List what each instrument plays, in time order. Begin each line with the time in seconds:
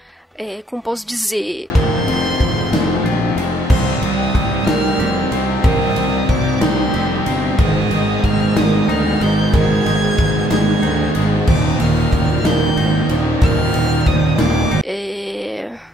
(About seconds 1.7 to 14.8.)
Already playing: clean electric guitar F3 G#3 C4 F4, analog synth pad C4 G#4 F5 G5
1.74 fingered electric bass F1, overdriven electric guitar F2 C3 F3, clean electric guitar F2, felt piano A#4, violin C6, kick, ride
2.07 fingered electric bass F1, overdriven electric guitar F2 C3 F3, clean electric guitar C3, ride
2.39 fingered electric bass F1, clean electric guitar F3, felt piano C5, kick, ride
2.72 fingered electric bass F1, overdriven electric guitar F2 C3 F3, clean electric guitar C4, snare, ride
3.04 fingered electric bass A#1, overdriven electric guitar F2 C3 F3, clean electric guitar F4, ride
3.36 fingered electric bass F1, overdriven electric guitar F2 C3 F3, clean electric guitar G#3, ride
3.69 fingered electric bass C2, overdriven electric guitar C3 G3 C4, clean electric guitar C3, felt piano C5, analog synth pad D#5 G5 A#5, violin C6, kick, crash
4.02 fingered electric bass C2, overdriven electric guitar C3 G3 C4, clean electric guitar G3, violin D#6, ride
4.35 fingered electric bass C2, clean electric guitar G3, kick, ride
4.65 fingered electric bass C2, overdriven electric guitar C3 G3 C4, clean electric guitar D#4, felt piano A#4, violin F6, snare, ride
4.99 fingered electric bass F1, overdriven electric guitar C3 G3 C4, clean electric guitar G4, ride
5.31 fingered electric bass C2, overdriven electric guitar C3 G3 C4, clean electric guitar C4, felt piano C5, ride
5.64 fingered electric bass C2, clean electric guitar C3, overdriven electric guitar C3 G3 C4, felt piano A#4, violin D#6, kick, ride
5.96 fingered electric bass C2, overdriven electric guitar C3 G3 C4, clean electric guitar G3, ride
6.29 fingered electric bass C2, clean electric guitar G3, felt piano C5, violin D6, kick, ride
6.60 fingered electric bass C2, overdriven electric guitar C3 G3 C4, clean electric guitar D#4, violin C6, snare, ride
6.93 fingered electric bass F1, overdriven electric guitar C3 G3 C4, clean electric guitar G4, ride
7.25 fingered electric bass G1, overdriven electric guitar C3 G3 C4, clean electric guitar C4, ride
7.58 fingered electric bass G#1, overdriven electric guitar G#2 D#3 G#3, clean electric guitar G#2, analog synth pad B3 G#5, felt piano B4, violin D#6, kick, ride
7.91 fingered electric bass G#1, overdriven electric guitar G#2 D#3 G#3, clean electric guitar D#3, ride
8.24 fingered electric bass G#1, violin F6, kick, ride
8.55 fingered electric bass G#1, overdriven electric guitar G#2 D#3 G#3, felt piano A#4, violin D#6, snare, ride
8.88 fingered electric bass D2, overdriven electric guitar G#2 D#3 G#3, clean electric guitar D#4, violin F6, ride
9.20 fingered electric bass G#1, overdriven electric guitar G#2 D#3 G#3, clean electric guitar G#3, felt piano B4, violin G6, ride
9.53 fingered electric bass G#1, overdriven electric guitar G#2 D#3 G#3, clean electric guitar G#2, felt piano A#4, violin G#6, kick, ride
9.85 fingered electric bass G#1, overdriven electric guitar G#2 D#3 G#3, ride
10.18 fingered electric bass G#1, felt piano B4, kick, ride
10.50 fingered electric bass G#1, overdriven electric guitar G#2 D#3 G#3, violin G#6, snare, ride
10.82 fingered electric bass D2, overdriven electric guitar G#2 D#3 G#3, clean electric guitar D#4, ride
11.15 fingered electric bass G#1, overdriven electric guitar G#2 D#3 G#3, clean electric guitar G#3, ride
11.47 fingered electric bass D#1, overdriven electric guitar D#2 A#2 D#3, clean electric guitar D#2, analog synth pad D#4 D#5 G5, felt piano C5, violin D6, kick, crash
11.80 fingered electric bass D#1, overdriven electric guitar D#2 A#2 D#3, clean electric guitar A#2, violin F6, ride
12.12 fingered electric bass D#1, clean electric guitar D#3, kick, ride
12.44 fingered electric bass D#1, overdriven electric guitar D#2 A#2 D#3, clean electric guitar A#3, felt piano A#4, violin G6, snare, ride
12.77 fingered electric bass G#1, overdriven electric guitar D#2 A#2 D#3, clean electric guitar D#4, ride
13.08 fingered electric bass D#1, overdriven electric guitar D#2 A#2 D#3, clean electric guitar G3, felt piano C5, ride
13.41 fingered electric bass D#1, overdriven electric guitar D#2 A#2 D#3, clean electric guitar D#2, felt piano A#4, violin F6, kick, ride
13.73 fingered electric bass D#1, overdriven electric guitar D#2 A#2 D#3, clean electric guitar A#2, ride
14.06 fingered electric bass D#1, clean electric guitar D#3, felt piano C5, violin D#6, kick, ride
14.38 fingered electric bass D#1, overdriven electric guitar D#2 A#2 D#3, clean electric guitar A#3, violin D6, snare, ride
14.70 fingered electric bass G#1, overdriven electric guitar D#2 A#2 D#3, clean electric guitar D#4, ride